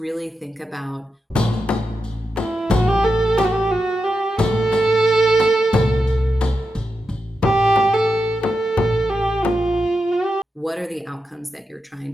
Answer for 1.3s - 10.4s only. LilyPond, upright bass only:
\new Staff \with { instrumentName = "Upright bass" } { \clef bass \time 9/8 \tempo 4. = 59 a,,2 a,,2 r8 | a,,2 c,4. a,,8 a,,8 | a,,2 a,,2 r8 | }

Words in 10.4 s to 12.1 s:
what are the outcomes that you're trying